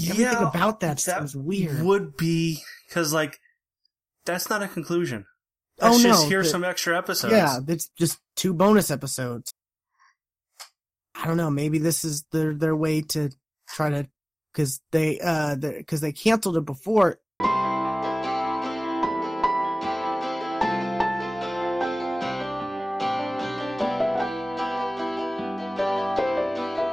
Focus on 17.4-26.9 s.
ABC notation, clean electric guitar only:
X:1
M:4/4
L:1/16
Q:1/4=76
K:C
V:1 name="Clean electric guitar"
G, E G E G E C E G, E G E G E C E | F, F A F A F C F G, D G D G D C D | B,2 E2 G2 E2 B,2 G2 E2 B,2 |]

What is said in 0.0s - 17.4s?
Everything about that, that weird. Would be because like that's not a conclusion. That's Oh, just no, here's the- some extra episodes. Yeah, it's just two bonus episodes. I don't know. Maybe this is their their way to try to because they uh because they canceled it before